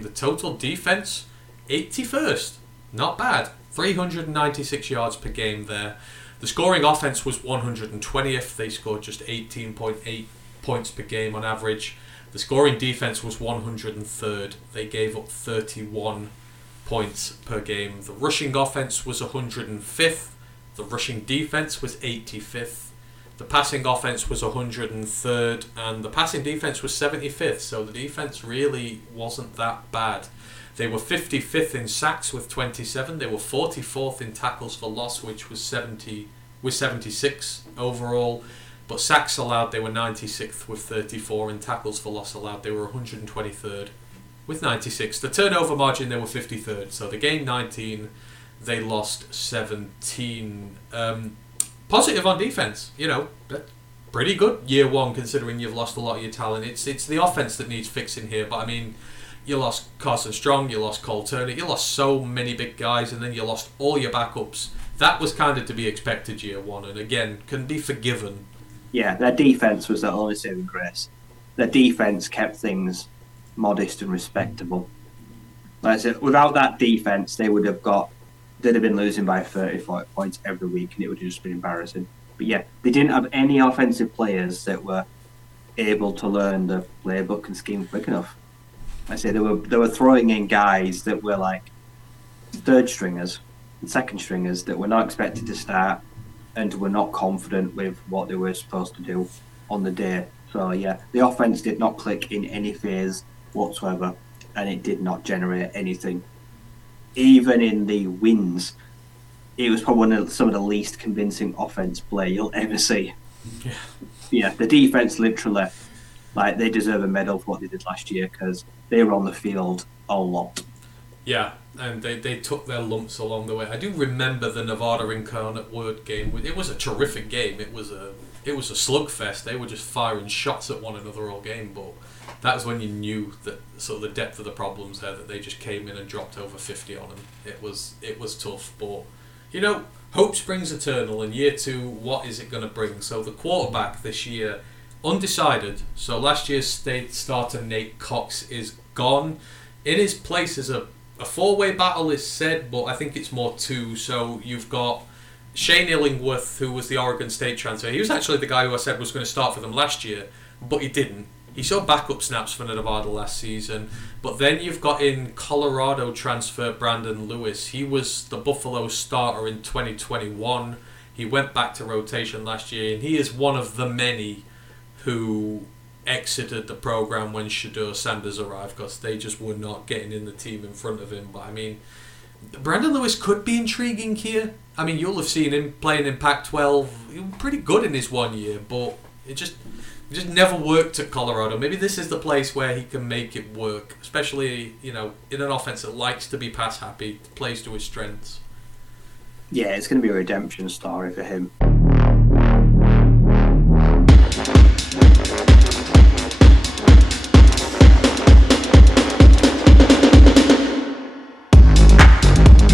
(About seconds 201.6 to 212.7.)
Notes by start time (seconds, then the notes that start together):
Already playing: D#1
204.08 G#1, kick, snare, closed hi-hat, ride
204.32 open hi-hat, ride
204.45 G#1, snare, closed hi-hat
204.55 kick, snare, closed hi-hat, ride
204.78 open hi-hat, ride
204.92 G#1, closed hi-hat
205.02 kick, snare, closed hi-hat, ride
205.15 G#1, closed hi-hat
205.25 G#1, open hi-hat, ride
205.38 snare, closed hi-hat
205.48 kick, snare, closed hi-hat, ride
205.61 B1, closed hi-hat
205.66 closed hi-hat
205.71 G#1, snare, open hi-hat, ride
205.85 G#1, snare
205.94 kick, snare, closed hi-hat, ride
206.17 open hi-hat, ride
206.31 snare, closed hi-hat
206.41 kick, snare, closed hi-hat, ride
206.64 open hi-hat, ride
206.78 G#1, closed hi-hat, ride
206.88 kick, snare, closed hi-hat, ride
207.01 closed hi-hat
207.11 snare, open hi-hat, ride
207.24 closed hi-hat
207.34 kick, snare, closed hi-hat, ride
207.47 B1, closed hi-hat, ride
207.52 closed hi-hat
207.57 G#1, open hi-hat
207.70 G#1, snare
207.81 G#1, kick, snare, closed hi-hat, ride
208.04 snare, open hi-hat, ride
208.17 G#1, snare, closed hi-hat
208.27 kick, snare, closed hi-hat, ride
208.50 snare, open hi-hat, ride
208.64 G#1, closed hi-hat
208.73 kick, snare, closed hi-hat, ride
208.87 G#1, closed hi-hat
208.97 G#1, snare, open hi-hat, ride
209.10 snare, closed hi-hat
209.20 kick, snare, closed hi-hat, ride
209.33 B1, closed hi-hat
209.38 closed hi-hat
209.43 G#1, snare, open hi-hat, ride
209.57 G#1, snare
209.67 kick, snare, closed hi-hat, ride
209.80 snare
209.90 snare, open hi-hat, ride
210.03 G#1, snare, closed hi-hat
210.13 kick, snare, closed hi-hat, ride
210.26 snare
210.36 snare, open hi-hat, ride
210.50 snare, closed hi-hat
211.53 G#1, kick, closed hi-hat, ride
211.76 open hi-hat, ride
211.89 snare, closed hi-hat
211.99 kick, snare, clap, closed hi-hat, ride
212.22 F#1, open hi-hat, ride
212.36 G#1, closed hi-hat
212.46 G#1, kick, closed hi-hat, ride
212.59 closed hi-hat
212.69 G#1, open hi-hat, ride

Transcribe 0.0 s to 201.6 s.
The total defense, 81st. Not bad. 396 yards per game there. The scoring offense was 120th. They scored just 18.8 points per game on average. The scoring defense was 103rd. They gave up 31 points per game. The rushing offense was 105th. The rushing defense was 85th. The passing offense was 103rd, and the passing defense was 75th. So the defense really wasn't that bad. They were 55th in sacks with 27. They were 44th in tackles for loss, which was 70, with 76 overall. But sacks allowed, they were 96th with 34. and tackles for loss allowed, they were 123rd with 96. The turnover margin, they were 53rd. So they gained 19, they lost 17. Um, positive on defense, you know, pretty good year one considering you've lost a lot of your talent. It's it's the offense that needs fixing here. But I mean, you lost Carson Strong, you lost Cole Turner, you lost so many big guys, and then you lost all your backups. That was kind of to be expected year one, and again, can be forgiven. Yeah, their defense was their only saving grace. Their defense kept things modest and respectable. Like I said, without that defense, they would have got they'd have been losing by 35 points every week, and it would have just been embarrassing. But yeah, they didn't have any offensive players that were able to learn the playbook and scheme quick enough. I say they were they were throwing in guys that were like third stringers and second stringers that were not expected to start and were not confident with what they were supposed to do on the day. So yeah, the offense did not click in any phase whatsoever, and it did not generate anything. Even in the wins, it was probably one of some of the least convincing offense play you'll ever see. Yeah. Yeah, the defense literally, like they deserve a medal for what they did last year because they were on the field a lot. Yeah, and they, they took their lumps along the way. I do remember the Nevada Incarnate Word game. It was a terrific game. It was a it was a slugfest. They were just firing shots at one another all game, but that was when you knew that sort of the depth of the problems there. That they just came in and dropped over fifty on them. It was it was tough, but you know, hope springs eternal. And year two, what is it going to bring? So the quarterback this year, undecided. So last year's state starter Nate Cox is gone. In his place is a a four way battle is said, but I think it's more two. So you've got Shane Illingworth, who was the Oregon State transfer. He was actually the guy who I said was going to start for them last year, but he didn't. He saw backup snaps for Nevada last season. But then you've got in Colorado transfer Brendon Lewis. He was the Buffalo starter in 2021. He went back to rotation last year, and he is one of the many who exited the program when Shedeur Sanders arrived because they just were not getting in the team in front of him. But I mean, Brendon Lewis could be intriguing here. I mean, you'll have seen him playing in Pac-12. He was pretty good in his one year, but it just it just never worked at Colorado. Maybe this is the place where he can make it work, especially you know in an offense that likes to be pass happy, plays to his strengths. Yeah, it's going to be a redemption story for him.